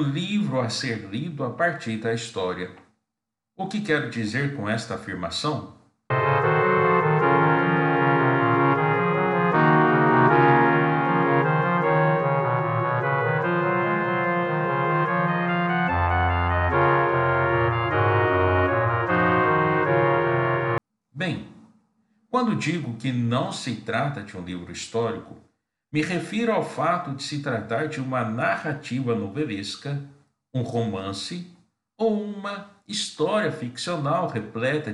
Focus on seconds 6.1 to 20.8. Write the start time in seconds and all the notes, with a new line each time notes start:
Already playing: A4 C5 D#5
6.22 C#3
6.42 D#3 F#4 A4 C5
6.62 F#3
6.82 F3
7.01 D#3 A4
7.20 C#3 C#4 F4 A#4
7.40 D#3
7.60 F3
7.78 D#3
7.99 C#3
8.17 C3
8.38 A#2
8.56 C#3
8.76 D#3 G#4
8.96 F3
9.15 F#3
9.33 F3
9.52 D#3 A#3 D#4 F#4
9.90 C#3
10.09 C3
10.29 C#3 C#4 F4 A#4
10.68 D#3
11.06 F3
11.25 C#3
11.44 D#3 C5
11.63 F3
11.83 D#3 C#5
12.21 C#3
12.41 B2
12.61 A#2
12.81 B2
13.02 C#3 B4
13.22 D#3
13.43 F3 F4 C5
13.64 F#3
13.83 G#3
14.06 F#3
14.25 F3
14.46 D#3
14.66 C#3
14.87 D#3
15.07 F3 C#5
15.27 D#5
15.48 F5
15.68 F#5
15.88 F2 A5
16.09 F#5
16.29 F5
16.50 D#5
16.71 C#3 F4 A#4 C#5
17.11 C3
17.50 A#2
17.71 F5
17.91 G#2 F#4 A#4 D#5
18.29 F#2
18.68 A#2 C#5
18.88 A#4
19.08 F3 D#4 F#4 C5
19.46 D#3
19.85 C#3 F4 A#4 C#5
20.23 C3
20.63 A#2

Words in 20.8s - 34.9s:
Bem, quando digo que não se trata de um livro histórico, me refiro ao fato de se tratar de uma narrativa novelesca, um romance ou uma história ficcional repleta